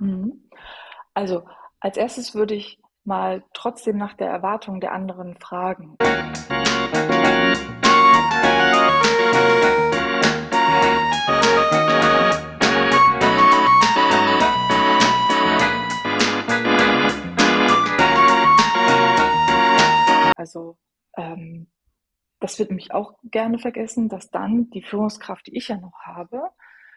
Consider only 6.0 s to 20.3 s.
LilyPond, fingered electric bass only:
\new Staff \with { instrumentName = "Fingered electric bass" } { \clef bass \time 4/4 \key ees \minor \tempo 4 = 100 ees,8. des,8. ees8. ges,16 r16 bes,,8. ees,8 | ees,8 r16 ees,8 r16 c8 r16 ees,8 r16 ees,8 r16 ees,16 | ees,8. des,8. ees8. ges,16 ees,8 des,8 c,8 | b,,8 r16 b,,8 r16 aes,8 r16 b,,8 r16 b,,8 r16 f,16 |
bes,,8. aes,,8. bes,8. d,16 r16 f,8. bes,,8 | ees,8 r16 ees,8 r16 c8 r16 ees,8 r16 ees,8 r16 ees,16 | }